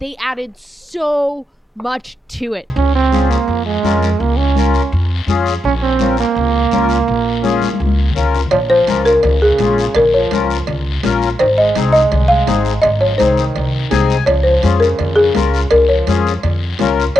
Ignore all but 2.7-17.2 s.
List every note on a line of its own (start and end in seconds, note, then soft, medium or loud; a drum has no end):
2.76 3.34 C#2 loud
2.76 2.93 C#4 medium
2.76 high conga soft
2.76 long guiro medium
2.95 3.32 C4 medium
3.12 3.37 C#4 medium
3.12 3.37 F4 medium
3.12 3.38 G#4 medium
3.12 high conga medium
3.12 short guiro medium
3.30 3.66 A#3 medium
3.30 short guiro medium
3.48 3.77 F2 loud
3.48 high conga soft
3.48 long guiro medium
3.66 4.21 G#3 medium
3.83 4.13 F2 medium
3.83 4.09 C#4 medium
3.83 4.09 F4 medium
3.83 4.09 A#4 medium
3.83 high conga medium
3.83 short guiro medium
4.03 short guiro medium
4.20 4.78 C#2 loud
4.20 4.39 A#3 medium
4.20 high conga soft
4.20 long guiro medium
4.37 4.92 C#4 medium
4.55 4.81 C#4 medium
4.55 4.82 F4 medium
4.55 4.82 A#4 medium
4.55 high conga medium
4.55 short guiro medium
4.74 short guiro medium
4.92 5.21 F2 loud
4.92 high conga soft
4.92 long guiro medium
5.27 5.56 F2 medium
5.27 5.53 C#4 medium
5.27 5.54 F4 medium
5.27 5.54 G#4 loud
5.27 high conga medium
5.27 short guiro medium
5.46 short guiro medium
5.64 6.22 A#1 loud
5.64 5.73 C#4 loud
5.64 high conga soft
5.64 long guiro medium
5.83 6.16 C4 loud
5.99 6.26 C#4 medium
5.99 6.25 F4 medium
5.99 6.26 A#4 medium
5.99 high conga medium
5.99 short guiro medium
6.17 8.13 A#3 medium
6.17 short guiro medium
6.35 6.65 C#2 loud
6.35 high conga soft
6.35 long guiro medium
6.71 7.01 C#2 medium
6.71 6.98 C#4 medium
6.71 6.98 F4 medium
6.71 6.98 A#4 medium
6.71 high conga medium
6.71 short guiro medium
6.89 short guiro medium
7.08 7.66 A#1 loud
7.08 high conga soft
7.08 long guiro medium
7.43 7.69 C#4 medium
7.43 7.69 F4 medium
7.43 7.69 G#4 loud
7.43 high conga medium
7.43 short guiro medium
7.62 high conga medium
7.62 short guiro medium
7.74 high conga medium
7.80 8.09 C#2 loud
7.80 long guiro medium
7.86 high conga medium
8.10 low conga medium
8.15 8.45 C#2 medium
8.15 8.41 C#4 medium
8.15 8.41 F4 medium
8.15 8.41 A#4 medium
8.15 short guiro medium
8.34 low conga medium
8.34 short guiro medium
8.46 low conga medium
8.51 8.81 A#1 loud
8.51 8.60 F3 medium
8.51 8.60 C#5 loud
8.51 cowbell loud
8.51 high conga soft
8.51 low conga medium
8.51 long guiro medium
8.70 9.03 F3 medium
8.70 9.07 C5 loud
8.87 9.17 C#2 medium
8.87 9.13 C#4 medium
8.87 9.13 F4 medium
8.87 9.14 A#4 medium
8.87 cowbell medium
8.87 high conga medium
8.87 short guiro medium
9.05 9.39 C#3 medium
9.05 9.43 A#4 medium
9.05 short guiro medium
9.23 9.53 C#2 medium
9.23 cowbell medium
9.23 high conga soft
9.23 low conga medium
9.23 long guiro medium
9.42 9.92 C#3 medium
9.42 9.98 G#4 medium
9.58 9.88 A#1 medium
9.58 9.85 C#4 medium
9.58 9.85 F4 medium
9.58 9.85 G#4 medium
9.58 cowbell medium
9.58 high conga medium
9.58 short guiro medium
9.78 short guiro medium
9.95 10.24 A#1 medium
9.95 10.05 C#3 medium
9.95 10.04 A#4 medium
9.95 cowbell loud
9.95 high conga soft
9.95 low conga medium
9.95 long guiro medium
10.14 10.65 F3 medium
10.14 10.64 C#5 medium
10.31 10.60 C#2 medium
10.31 10.57 C#4 medium
10.31 10.57 F4 medium
10.31 10.57 A#4 medium
10.31 cowbell medium
10.31 high conga medium
10.31 short guiro medium
10.50 short guiro medium
10.67 10.97 C#2 loud
10.67 cowbell medium
10.67 high conga soft
10.67 low conga medium
10.67 long guiro medium
11.03 11.33 A#1 medium
11.03 11.29 C#4 medium
11.03 11.29 F4 medium
11.03 11.29 A#4 loud
11.03 cowbell medium
11.03 high conga medium
11.03 low timbale medium
11.03 short guiro medium
11.22 short guiro medium
11.39 11.69 G#1 loud
11.39 11.48 D#3 medium
11.39 11.48 C5 loud
11.39 cowbell loud
11.39 high conga soft
11.39 long guiro medium
11.58 11.91 G#3 medium
11.58 11.91 D#5 loud
11.75 12.05 C2 medium
11.75 12.01 C4 medium
11.75 12.01 D#4 medium
11.75 12.01 G#4 medium
11.75 cowbell medium
11.75 high conga medium
11.75 short guiro medium
11.93 12.27 G#3 medium
11.93 12.30 D#5 loud
11.93 short guiro medium
12.12 12.41 C2 loud
12.12 cowbell medium
12.12 high conga soft
12.12 low conga medium
12.12 long guiro medium
12.28 12.80 G#3 medium
12.28 12.79 F5 loud
12.46 12.76 G#1 medium
12.46 12.72 C4 medium
12.46 12.72 D#4 medium
12.46 12.73 G#4 medium
12.46 cowbell medium
12.46 high conga medium
12.46 low timbale medium
12.46 short guiro medium
12.65 short guiro medium
12.82 13.13 G#1 loud
12.82 12.90 G#3 medium
12.82 12.90 D#5 loud
12.82 cowbell loud
12.82 high conga soft
12.82 low conga medium
12.82 long guiro medium
12.99 13.16 F3 medium
12.99 13.18 C#5 medium
13.17 13.49 C2 medium
13.17 14.04 D#3 medium
13.17 13.44 C4 medium
13.17 13.44 D#4 medium
13.17 13.45 G#4 medium
13.17 14.05 C5 medium
13.17 cowbell medium
13.17 high conga medium
13.17 short guiro medium
13.37 short guiro medium
13.56 13.85 C2 medium
13.56 cowbell medium
13.56 high conga soft
13.56 low conga medium
13.56 long guiro medium
13.91 14.20 C2 medium
13.91 14.16 C4 medium
13.91 14.16 D#4 medium
13.91 14.16 G#4 loud
13.91 14.25 G#5 medium
13.91 cowbell medium
13.91 high conga medium
13.91 low timbale medium
13.91 short guiro medium
14.10 short guiro medium
14.24 14.56 C#2 loud
14.24 14.43 F3 medium
14.24 14.44 C#5 medium
14.24 cowbell loud
14.24 high conga soft
14.29 long guiro medium
14.44 14.78 F3 medium
14.44 14.78 C5 medium
14.63 14.92 F2 medium
14.63 14.88 C#4 medium
14.63 14.89 F4 medium
14.63 14.89 G#4 medium
14.63 cowbell medium
14.63 high conga medium
14.63 short guiro medium
14.80 15.14 C#3 medium
14.80 15.14 A#4 medium
14.80 short guiro medium
14.99 15.28 F2 loud
14.99 cowbell medium
14.99 high conga soft
14.99 low conga medium
14.99 long guiro medium
15.16 15.67 C#3 medium
15.16 15.67 G#4 medium
15.34 15.65 C#2 medium
15.34 15.60 C#4 medium
15.34 15.61 F4 medium
15.34 15.61 A#4 medium
15.34 cowbell medium
15.34 high conga medium
15.34 low timbale medium
15.34 short guiro medium
15.54 short guiro medium
15.71 16.00 C#2 loud
15.71 15.88 C#3 medium
15.71 15.88 A#4 medium
15.71 cowbell loud
15.71 high conga soft
15.71 long guiro medium
15.89 16.40 F3 medium
15.89 16.39 C#5 medium
16.07 16.36 F2 medium
16.07 16.33 C#4 medium
16.07 16.33 F4 medium
16.07 16.33 G#4 medium
16.07 cowbell medium
16.07 high conga medium
16.07 short guiro medium
16.27 short guiro medium
16.43 16.72 F2 loud
16.43 cowbell medium
16.43 high conga soft
16.43 low conga medium
16.43 long guiro medium
16.79 17.09 C#2 medium
16.79 17.05 C#4 medium
16.79 17.05 F4 medium
16.79 17.05 A#4 loud
16.79 cowbell medium
16.79 high conga medium
16.79 low conga medium
16.79 low timbale medium
16.79 short guiro medium
17.00 short guiro medium
17.16 17.19 A#1 loud
17.16 17.19 C#5 loud
17.16 cowbell loud
17.16 high conga soft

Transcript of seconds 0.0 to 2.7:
They added so much to it.